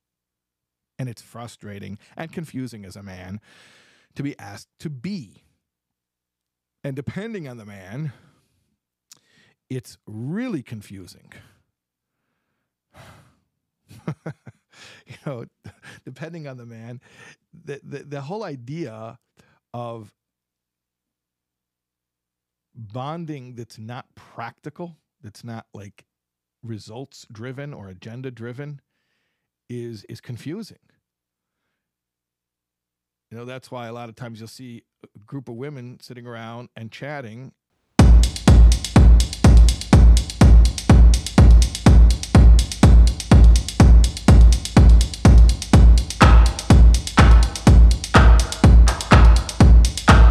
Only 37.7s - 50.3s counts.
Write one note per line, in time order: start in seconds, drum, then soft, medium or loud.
37.99 kick loud
37.99 closed hi-hat medium
38.23 closed hi-hat medium
38.36 closed hi-hat medium
38.48 kick loud
38.48 closed hi-hat medium
38.72 closed hi-hat medium
38.85 closed hi-hat medium
38.96 kick loud
38.96 closed hi-hat medium
39.20 closed hi-hat medium
39.33 closed hi-hat medium
39.44 kick loud
39.44 closed hi-hat medium
39.57 closed hi-hat soft
39.69 closed hi-hat medium
39.81 closed hi-hat medium
39.93 kick loud
39.93 closed hi-hat medium
40.17 closed hi-hat medium
40.30 closed hi-hat soft
40.41 kick loud
40.41 closed hi-hat medium
40.65 closed hi-hat medium
40.78 closed hi-hat medium
40.90 kick loud
40.90 closed hi-hat medium
41.14 closed hi-hat medium
41.26 closed hi-hat medium
41.38 kick loud
41.38 closed hi-hat medium
41.51 closed hi-hat soft
41.62 closed hi-hat medium
41.75 closed hi-hat soft
41.86 kick loud
41.86 closed hi-hat medium
42.10 closed hi-hat medium
42.23 closed hi-hat medium
42.35 kick loud
42.35 closed hi-hat medium
42.59 closed hi-hat medium
42.72 closed hi-hat soft
42.83 kick loud
42.83 closed hi-hat medium
43.07 closed hi-hat medium
43.20 closed hi-hat soft
43.31 kick loud
43.31 closed hi-hat medium
43.44 closed hi-hat soft
43.56 closed hi-hat medium
43.68 closed hi-hat soft
43.80 kick loud
43.80 closed hi-hat medium
44.04 closed hi-hat medium
44.17 closed hi-hat soft
44.28 kick loud
44.28 closed hi-hat medium
44.41 closed hi-hat soft
44.52 closed hi-hat medium
44.65 closed hi-hat soft
44.77 kick loud
44.77 closed hi-hat medium
44.89 closed hi-hat soft
45.01 closed hi-hat medium
45.14 closed hi-hat soft
45.25 kick loud
45.25 closed hi-hat medium
45.38 closed hi-hat soft
45.49 closed hi-hat medium
45.62 closed hi-hat soft
45.73 kick loud
45.73 closed hi-hat medium
45.98 closed hi-hat medium
46.10 closed hi-hat soft
46.22 kick loud
46.22 clap loud
46.22 closed hi-hat medium
46.46 closed hi-hat medium
46.59 closed hi-hat medium
46.70 kick loud
46.70 closed hi-hat medium
46.94 closed hi-hat medium
47.07 closed hi-hat soft
47.18 kick loud
47.18 clap loud
47.18 closed hi-hat medium
47.31 closed hi-hat soft
47.43 closed hi-hat medium
47.56 closed hi-hat soft
47.67 kick loud
47.67 closed hi-hat medium
47.91 closed hi-hat medium
48.04 closed hi-hat medium
48.15 kick loud
48.15 clap loud
48.15 closed hi-hat medium
48.40 closed hi-hat medium
48.52 closed hi-hat medium
48.64 kick loud
48.64 closed hi-hat medium
48.88 clap soft
48.88 closed hi-hat medium
49.01 closed hi-hat medium
49.12 kick loud
49.12 clap loud
49.12 closed hi-hat medium
49.25 closed hi-hat soft
49.36 closed hi-hat medium
49.49 closed hi-hat soft
49.60 kick loud
49.60 closed hi-hat medium
49.85 closed hi-hat medium
49.97 closed hi-hat medium
50.09 kick loud
50.09 clap loud
50.09 closed hi-hat medium